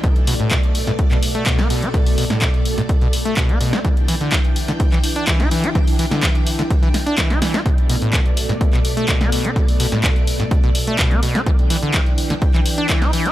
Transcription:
<<
  \new Staff \with { instrumentName = "String machine" } { \time 4/4 \key b \minor \tempo 4 = 126 <b, a d''>1~ | <b, a d''>1 | <e d' g''>1~ | <e d' g''>1 |
<b, a d''>1~ | <b, a d''>1 | <e d' g''>1 | }
  \new Staff \with { instrumentName = "Acid bass" } { \clef bass \time 4/4 \key b \minor b,16 r16 b,16 a,16 b,16 r8 a,16 r16 b,16 r16 a16 b,16 b16 b,16 d'16 | b,16 r16 b,16 a,16 b,16 r8 a,16 r16 b,16 r16 a16 b,16 b16 b,16 d'16 | e16 r16 e16 d16 e16 r8 d16 r16 e16 r16 d'16 e16 e'16 e16 g'16 | e16 r16 e16 d16 e16 r8 d16 r16 e16 r16 d'16 e16 e'16 e16 g'16 |
b,16 r16 b,16 a,16 b,16 r8 a,16 r16 b,16 r16 a16 b,16 b16 b,16 d'16 | b,16 r16 b,16 a,16 b,16 r8 a,16 r16 b,16 r16 a16 b,16 b16 b,16 d'16 | e16 r16 e16 d16 e16 r8 d16 r16 e16 r16 d'16 e16 e'16 e16 g'16 | }
  \new DrumStaff \with { instrumentName = "Drums" } \drummode { \time 4/4 <hh bd>16 hh16 hho8 <hc hh bd>16 hh16 hho16 <hh sn>16 <hh bd>16 <hc hh>16 hho16 hh16 <hc hh bd>16 <hh sn>16 hho16 hh16 | <hh bd>16 hho16 hho16 sn16 <hc hh bd>16 hh16 hho16 <hh sn>16 <hh bd>16 hh16 hho16 hh16 <hc hh bd>16 hh16 hho16 <hh sn>16 | <hh bd>16 hh16 hho16 hh16 <hc hh bd>16 hh16 hho16 <hh sn>16 <hh bd>16 <hc hh>16 hho16 hh16 <hc hh bd>16 <hh sn>16 hho16 hh16 | <hh bd>16 hho16 hho16 <hh sn>16 <hc hh bd>16 hh16 hho16 <hh sn>16 <hh bd>16 hh16 <hho sn>16 hh16 <hc hh bd sn>16 <hh sn>16 <hho sn>16 <hh sn>16 |
<hh bd>16 hh16 hho16 hh16 <hc hh bd>16 hh16 hho16 <hh sn>16 <hh bd>16 <hc hh>16 hho16 hh16 <hc hh bd>16 <hh sn>16 hho16 hh16 | <hh bd>16 hho16 hho16 <hh sn>16 <hc hh bd>16 hh16 hho16 <hh sn>16 <hh bd>16 hh16 hho16 hh16 <hc hh bd>16 hh16 hho16 <hh sn>16 | <hh bd>16 hh16 hho16 hh16 <hc hh bd>16 hh16 hho16 <hh sn>16 <hh bd>16 <hc hh>16 hho16 hh16 <hc hh bd>16 <hh sn>16 hho16 hh16 | }
>>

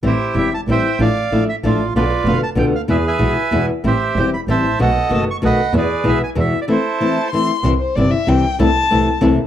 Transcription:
<<
  \new Staff \with { instrumentName = "Violin" } { \time 3/4 \key a \minor \tempo 4 = 190 r2. | r2. | r2. | r2. |
r2. | r2. | r2. | r4 a''4 c'''4 |
\key c \major r8 c''8 d''8 e''8 g''4 | a''2 r4 | }
  \new Staff \with { instrumentName = "Bandoneon" } { \time 3/4 \key a \minor << { c''4 e''8 a''8 g''4 | f''4. e''8 d''8. r16 | d''4 f''8 a''8 g''8 f''8 | e''8 gis''2 r8 |
e''4 g''8 b''8 a''4 | fis''4 a''8 cis'''8 b''4 | d''4 e''8 gis''8 \tuplet 3/2 { e''4 d''8 } | c''2 r4 |
\key c \major r2. | r2. | } \\ { <e' g'>4. r8 <c'' e''>4 | d''4. r8 f'4 | <f' b'>4. r4. | <gis' b'>8 <b' e''>2 r8 |
<g' c''>4. r8 <c'' e''>4 | <a' dis''>4. r8 <dis'' fis''>4 | <gis' b'>4. r4. | <e' a'>2 r4 |
r2. | r2. | } >> }
  \new Staff \with { instrumentName = "Nylon-string guitar" } { \time 3/4 \key a \minor <e g c' e'>8 r8 <e g c' e'>8 r8 <e g c' e'>8 r8 | <f a d' e'>8 r8 <f a d' e'>8 r8 <f a d' e'>8 r8 | <b, d b d' f'>8 r8 <b, d b d' f'>8 r8 <b, d b d' f'>8 r8 | <b, e gis b e'>8 r8 <b, e gis b e'>8 r8 <b, e gis b e'>8 r8 |
<e g c' e'>8 r8 <e g c' e'>8 r8 <e g c' e'>8 r8 | <b, dis a b fis'>8 r8 <b, dis a b fis'>8 r8 <b, dis a b fis'>8 r8 | <b, e gis b e'>8 r8 <b, e gis b e'>8 r8 <b, e gis b e'>8 r8 | <e a c' e'>8 r8 <e a c' e'>8 r8 <e a c' e'>8 r8 |
\key c \major <c e g c' e'>8 r8 <c e g c' e'>8 r8 <c e g c' e'>8 r8 | <c e a c' e'>8 r8 <c e a c' e'>8 r8 <c e a c' e'>8 r8 | }
  \new Staff \with { instrumentName = "Double bass" } { \clef bass \time 3/4 \key a \minor a,,8 r8 e,,8 r8 a,,8 r8 | a,,8 r8 a,,8 r8 a,,8 a,,8 | b,,8 r8 f,,8 r8 b,,8 d,8 | e,8 r8 b,,8 r8 e,8 r8 |
a,,8 r8 e,,8 r8 a,,8 a,,8 | b,,8 r8 fis,,8 r8 b,,8 r8 | e,8 r8 b,,8 r8 e,8 r8 | r2. |
\key c \major c,8 r8 g,,8 r8 c,8 r8 | c,8 r8 c,8 r8 c,8 ees,8 | }
>>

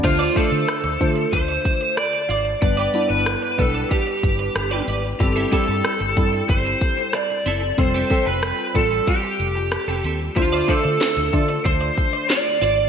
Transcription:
<<
  \new Staff \with { instrumentName = "Lead electric guitar" } { \time 4/4 \key d \dorian \tempo 4 = 93 f'8 a'4. c''4 d''4 | d''8. b'8. a'8 g'4. r8 | g'8 a'4. c''4 d''4 | c''8. b'8. a'8 g'4. r8 |
f'8 a'4. c''4 d''4 | }
  \new Staff \with { instrumentName = "Clean electric guitar" } { \time 4/4 \key d \dorian r16 <f' c'' d''>16 <f' c'' d''>16 r2 r8. <f' c'' d''>16 r16 | r16 <g' b' d''>16 <g' b' d''>16 r2 r8 <g' b' d''>16 <g' b' d''>16 r16 | r16 <c' e' a'>16 <c' e' a'>16 r2 r8. <c' e' a'>16 r16 | r16 <c' g' a'>16 <c' g' a'>16 r2 r8 <c' g' a'>16 <c' g' a'>16 r16 |
r16 <f' c'' d''>16 <f' c'' d''>16 r2 r8. <f' c'' d''>16 r16 | }
  \new Staff \with { instrumentName = "Synth keys" } { \time 4/4 \key d \dorian << { <a d' f' c''>8 <a d' f' c''>8 r8 <a d' f' c''>4. r4 | <g b d' b'>8 <g b d' e'>8 r8 <g b d' b'>4. r4 | <g c' e' a'>8 <g c' e' g'>8 r8 <g c' e' a'>4. r4 | <g c' f' a'>8 <g c' f' a'>8 r8 <g c' f' a'>4. r4 |
<a d' f' c''>8 <a d' f' c''>8 r8 <a d' f' d''>4. r4 | } \\ { d4. r2 r8 | g,4. r2 r8 | g,4. r2 r8 | r1 |
d4. r2 r8 | } >> }
  \new Staff \with { instrumentName = "Fingered electric bass" } { \clef bass \time 4/4 \key d \dorian d,8 r16 d16 r16 d,16 d8 d,8 r4 gis,,8 | g,,8 r16 g,,8 r16 b,,8 r8 g,,8 g,,8 gis,,8 | g,,8 r16 g,16 r16 g,,16 g,8 g,,8 r4 fis,,8 | f,,8 r16 f,,8 r16 a,,8 r8 f,,8. f,,16 ees,8 |
d,8 r16 d16 r16 d,16 d8 d,8 r4 gis,,8 | }
  \new DrumStaff \with { instrumentName = "Drums" } \drummode { \time 4/4 <cymc hh bd>8 <hh bd>8 <hh ss>8 <hh bd>8 <hh bd>8 <hh bd>8 <hh ss>8 hh8 | <hh bd>8 hh8 <hh ss>8 <hh bd>8 <hh bd>8 <hh bd>8 <hh ss>8 hh8 | <hh bd>8 <hh bd>8 <hh ss>8 <hh bd>8 <hh bd>8 <hh bd>8 <hh ss>8 hh8 | <hh bd>8 <hh bd>8 <hh ss>8 <hh bd>8 <hh bd>8 hh8 <hh ss>8 hh8 |
<hh bd>8 <hh bd>8 <hh sn>8 <hh bd>8 <hh bd>8 <hh bd>8 <hh sn>8 hh8 | }
>>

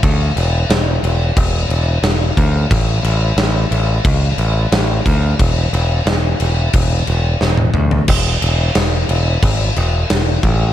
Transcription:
<<
  \new Staff \with { instrumentName = "Picked electric bass" } { \clef bass \time 4/4 \key e \mixolydian \tempo 4 = 89 d,8 e,,8 e,,8 e,,8 e,,8 e,,8 e,,8 d,8 | a,,8 a,,8 a,,8 a,,8 cis,8 a,,8 a,,8 d,8 | e,,8 e,,8 e,,8 e,,8 e,,8 e,,8 e,,8 d,8 | e,,8 e,,8 e,,8 e,,8 gis,,8 e,,8 e,,8 a,,8 | }
  \new DrumStaff \with { instrumentName = "Drums" } \drummode { \time 4/4 <cymc bd>8 cymc8 <cymc sn>8 cymc8 <cymc bd>8 cymc8 <cymc sn>8 <cymc bd>8 | <cymc bd>8 cymc8 <cymc sn>8 cymc8 <cymc bd>8 cymc8 <cymc sn>8 <cymc bd>8 | <cymc bd>8 cymc8 <cymc sn>8 cymc8 <cymc bd>8 cymc8 sn16 tommh16 toml16 tomfh16 | <cymc bd>8 cymc8 <cymc sn>8 cymc8 <cymc bd>8 cymc8 <cymc sn>8 <cymc bd>8 | }
>>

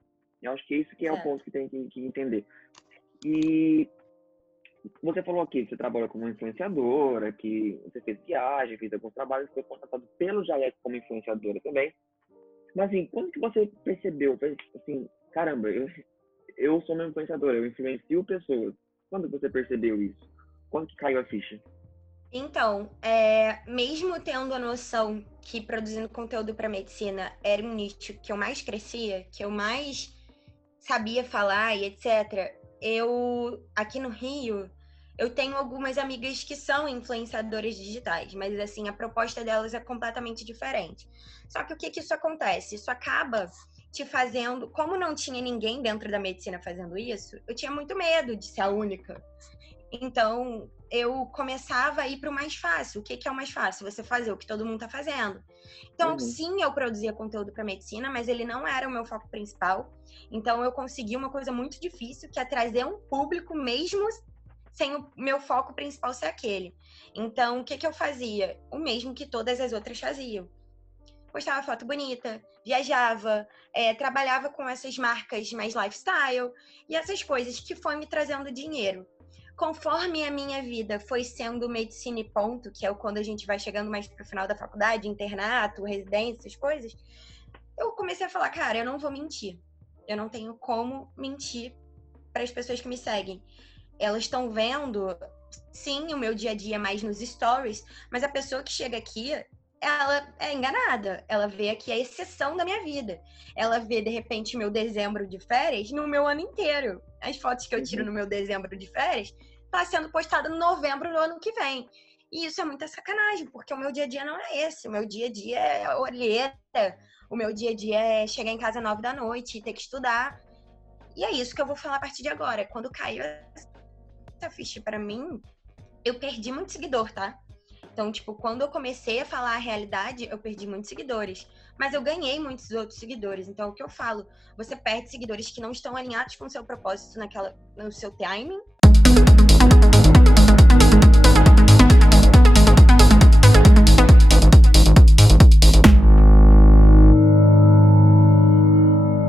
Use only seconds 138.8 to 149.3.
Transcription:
<<
  \new Staff \with { instrumentName = "Synth arpeggio sound" } { \clef bass \time 4/4 \key gis \minor \tempo 4 = 137 gis16 r16 b16 gis'16 gis16 gis16 r16 b16 gis'16 gis16 gis16 r16 b16 gis'16 gis16 gis16 | r16 b16 gis'16 gis16 gis16 r16 b16 gis'16 gis16 gis16 r16 b16 gis'16 gis16 gis16 r16 | b16 gis'16 gis16 gis16 r16 b16 gis'16 gis16 gis16 r16 b16 gis'16 gis16 gis16 r16 b16 | r1 |
gis8 r2. r8 | r1 | }
  \new Staff \with { instrumentName = "Synth drone" } { \clef bass \time 4/4 \key gis \minor <gis, dis>1~ | <gis, dis>1~ | <gis, dis>1 | r1 |
<gis, dis>1~ | <gis, dis>1 | }
  \new Staff \with { instrumentName = "Analog synth bass" } { \clef bass \time 4/4 \key gis \minor r8 gis,,16 gis,,16 r8 gis,,16 gis,,16 r8 gis,16 gis,,16 r8 gis,,16 gis,,16 | r8 gis,,16 gis,,16 r8 gis,,16 gis,,16 r8 gis,16 gis,,16 r8 gis,,16 gis,,16 | r8 gis,,16 gis,,16 r8 gis,,16 gis,,16 r8 gis,16 gis,,16 r8 gis,,16 gis,,16 | r8 gis,,16 gis,,16 r8 gis,,16 gis,,16 r8 gis,16 gis,,16 r8 gis,,16 gis,,16 |
gis,,2. r4 | r1 | }
  \new DrumStaff \with { instrumentName = "Drums" } \drummode { \time 4/4 <hh bd>16 hh16 hho16 hh16 <hh bd>16 hh16 hho16 hh16 <hh bd>16 hh16 hho16 hh16 <hh bd>16 hh16 hho16 hh16 | <hh bd>16 hh16 hho16 hh16 <hh bd>16 hh16 hho16 hh16 <hh bd>16 hh16 hho16 hh16 <hh bd>16 hh16 hho16 hh16 | <hh bd>16 hh16 hho16 hh16 <hh bd>16 hh16 hho16 hh16 <hh bd>16 hh16 hho16 hh16 <hh bd>16 hh16 hho16 hh16 | <hh bd>16 hh16 hho16 hh16 <hh bd>16 hh16 hho16 hh16 <hh bd>16 hh16 hho16 hh16 <hh bd>16 hh16 hho16 hh16 |
<bd sn>4 r4 r4 r4 | r4 r4 r4 r4 | }
>>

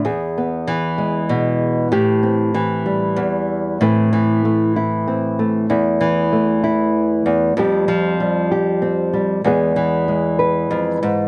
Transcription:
\new Staff \with { instrumentName = "Nylon-string guitar" } { \clef bass \time 3/4 \key a \minor \tempo 4 = 96 << { gis'8 b4 gis4. | g'8 c'4 g4. | <e a c' e'>4 a8 e'8 c'8 a8 | e'4 a8 e'4. |
<f g c' g'>4 g8 g'8 c'8 g8 | <e gis b gis'>4 gis8 b'4. | } \\ { e,4 e4 b,4 | a,4 e4 e,4 | a,8 e2~ e8 | e,8 e2 e,8 |
f,8 f2~ f8 | e,8 e4. f,8 gis,8 | } >> }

